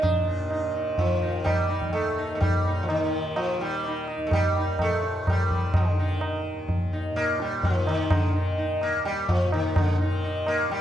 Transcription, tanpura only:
0.00 1.81 D#2 medium
0.00 2.39 A#2 medium
0.00 0.62 D#3 medium
0.62 1.22 D#3 medium
1.22 2.99 D#3 medium
1.81 4.17 D#2 medium
2.40 4.76 A#2 medium
2.99 3.58 D#3 medium
3.58 5.35 D#3 medium
4.17 6.53 D#2 medium
4.77 7.11 A#2 medium
5.35 5.94 D#3 medium
5.94 7.70 D#3 medium
6.53 8.87 D#2 medium
7.11 9.45 A#2 medium
7.70 8.27 D#3 medium
8.27 10.03 D#3 medium
8.88 10.80 D#2 medium
9.45 10.80 A#2 medium
10.03 10.62 D#3 medium
10.62 10.80 D#3 medium

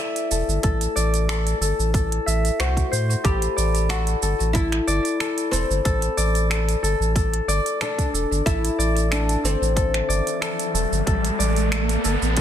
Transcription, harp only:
0.00 0.31 A4 medium
0.00 0.95 D5 loud
0.00 1.71 E5 medium
0.31 0.63 A4 medium
0.63 1.28 A4 medium
0.96 2.80 D5 loud
1.29 1.61 A4 medium
1.61 1.93 A4 medium
1.94 3.23 A4 medium
2.26 3.99 E5 medium
2.59 2.91 C5 medium
2.91 4.89 C5 medium
3.24 3.89 A4 medium
3.56 4.87 D5 medium
3.89 4.22 A4 medium
4.22 4.54 A4 medium
4.55 5.19 A4 medium
4.87 6.17 D5 loud
5.20 5.51 A4 medium
5.52 5.84 A4 medium
5.85 6.50 A4 loud
6.17 7.48 D5 loud
6.50 6.82 A4 medium
6.83 7.15 A4 medium
7.16 7.81 A4 medium
7.48 8.78 D5 loud
7.81 8.13 A4 medium
8.13 8.45 A4 medium
8.46 9.10 A4 medium
8.79 10.08 D5 loud
9.11 9.43 A4 medium
9.43 9.76 A4 medium
9.76 10.41 A4 medium
10.09 11.38 D5 loud
10.41 10.74 A4 medium
10.74 11.06 A4 medium
11.06 11.71 A4 medium
11.39 12.41 D5 medium
11.71 12.04 A4 medium
12.05 12.37 A4 medium
12.37 12.41 A4 medium

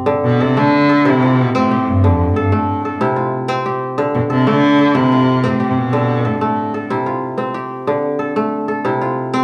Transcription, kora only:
0.00 0.13 C3 medium
0.00 0.56 A3 medium
0.00 1.38 C4 medium
0.00 0.99 G4 medium
0.06 1.10 D3 medium
0.40 0.89 A4 medium
0.57 2.52 A3 medium
0.89 2.21 A4 medium
1.05 2.08 C3 medium
1.05 2.62 E4 medium
1.22 2.74 F4 medium
1.55 3.35 C4 medium
1.71 3.12 G4 medium
2.04 3.05 D3 medium
2.36 2.85 A4 medium
2.52 4.46 A3 medium
2.85 4.17 A4 medium
3.01 4.03 C3 medium
3.01 4.57 E4 medium
3.16 4.68 F4 medium
3.49 5.29 C4 medium
3.66 5.07 G4 medium
3.98 5.00 D3 medium
4.30 4.78 A4 medium
4.47 6.41 A3 medium
4.79 6.10 A4 medium
4.95 5.97 C3 medium
4.95 6.51 E4 medium
5.12 6.63 F4 medium
5.44 7.24 C4 medium
5.60 7.01 G4 medium
5.93 6.95 D3 medium
6.25 6.74 A4 medium
6.41 8.36 A3 medium
6.74 8.06 A4 medium
6.90 7.92 C3 medium
6.90 8.47 E4 medium
7.06 8.58 F4 medium
7.38 9.18 C4 medium
7.54 8.96 G4 medium
7.87 8.90 D3 medium
8.19 8.68 A4 medium
8.36 9.43 A3 medium
8.68 9.43 A4 medium
8.85 9.43 C3 medium
8.85 9.43 E4 medium
9.01 9.43 F4 medium
9.34 9.43 C4 medium

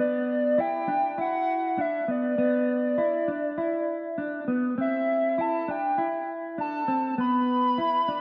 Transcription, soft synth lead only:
0.00 0.62 D5 medium
0.60 1.19 G5 loud
1.21 1.82 F#5 loud
1.81 2.12 E5 medium
2.11 4.49 D5 medium
4.81 5.42 E5 medium
5.41 5.72 A5 loud
5.71 6.29 G5 medium
6.60 7.15 A5 medium
7.20 8.21 B5 loud

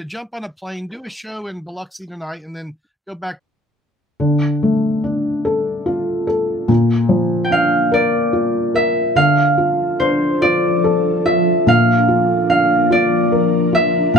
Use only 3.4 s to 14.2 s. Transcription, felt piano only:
4.20 6.65 D3 medium
4.63 6.24 A3 soft
5.04 6.65 D4 soft
5.45 6.26 A4 medium
5.86 6.66 F4 soft
6.27 6.67 A4 soft
6.68 9.12 A#2 medium
7.09 8.70 F3 soft
7.51 9.12 D4 soft
7.92 8.73 A#4 medium
8.33 9.14 F4 medium
8.75 9.15 A#4 soft
9.16 11.63 D3 medium
9.58 10.41 F4 soft
10.00 11.63 D4 soft
10.42 11.24 F4 medium
10.84 11.65 A4 medium
11.26 11.66 F4 medium
11.67 14.10 A#2 medium
12.08 12.89 F4 soft
12.49 14.10 D4 medium
12.91 13.71 F4 medium
13.32 14.12 A#4 soft
13.73 14.13 F4 medium
14.14 14.18 A#2 medium

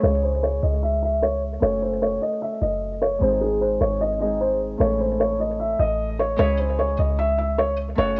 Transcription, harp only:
0.01 1.67 G#3 medium
0.01 1.61 C#4 medium
0.01 2.65 E4 medium
0.06 1.66 G#4 medium
1.60 3.24 A3 medium
1.60 3.26 C#4 medium
1.60 4.07 F#4 medium
1.65 3.24 A4 medium
3.18 4.18 G#3 medium
3.18 4.20 C4 medium
3.18 4.21 D#4 medium
3.24 4.22 G#4 medium
4.19 4.85 G#3 medium
4.19 4.85 C4 soft
4.19 4.87 D#4 soft
4.19 4.84 G#4 medium
4.78 6.42 A3 medium
4.78 6.38 C#4 medium
4.78 6.40 E4 medium
4.83 6.42 A4 medium
6.36 8.03 G#3 medium
6.36 7.97 C#4 medium
6.36 8.20 E4 medium
6.42 8.01 G#4 medium
7.95 8.20 A3 medium
7.95 8.20 C#4 medium
7.95 8.20 F#4 medium
8.01 8.20 A4 medium

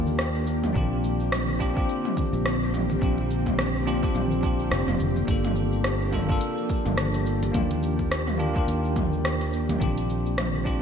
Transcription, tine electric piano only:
0.00 0.77 A#3 medium
0.00 0.74 D4 medium
0.00 0.76 F4 medium
0.00 0.78 G4 loud
0.73 1.56 C4 medium
0.73 1.57 D4 medium
0.73 1.58 F4 medium
0.78 1.59 G4 medium
1.59 1.72 C4 medium
1.59 1.72 D4 medium
1.59 1.73 F4 medium
1.59 1.73 G4 medium
1.74 2.98 C4 medium
1.74 2.98 D4 medium
1.74 2.99 F4 medium
1.79 3.00 G4 medium
2.99 3.83 C4 medium
2.99 3.84 D4 medium
2.99 3.84 F4 medium
3.04 3.85 G4 medium
3.86 3.97 C4 medium
3.86 3.98 D4 medium
3.86 3.98 F4 medium
3.86 3.98 G4 medium
4.02 4.40 C4 medium
4.02 4.41 D4 medium
4.02 4.41 F4 medium
4.02 4.42 G4 medium
4.41 5.24 C4 medium
4.41 5.25 D4 medium
4.41 5.26 F4 medium
4.46 5.27 G4 medium
5.26 6.09 A#3 medium
5.26 6.10 D4 medium
5.26 6.11 F4 medium
5.31 6.12 A4 medium
6.12 6.25 A#3 medium
6.12 6.25 D4 medium
6.12 6.26 F4 medium
6.12 6.26 A4 medium
6.27 7.51 A#3 medium
6.27 7.51 D4 medium
6.27 7.52 F4 medium
6.32 7.53 A4 medium
7.52 8.35 A#3 medium
7.52 8.36 D4 medium
7.52 8.37 F4 medium
7.57 8.38 G4 medium
8.38 8.50 A#3 medium
8.38 8.50 D4 medium
8.38 8.50 F4 medium
8.38 8.51 G4 loud
8.53 9.77 A#3 medium
8.53 9.78 D4 medium
8.53 9.79 F4 medium
8.58 9.79 G4 medium
9.79 10.62 C4 medium
9.79 10.63 D4 medium
9.79 10.64 F4 medium
9.84 10.64 G4 medium
10.64 10.77 C4 medium
10.64 10.78 D4 medium
10.64 10.78 F4 medium
10.64 10.79 G4 medium

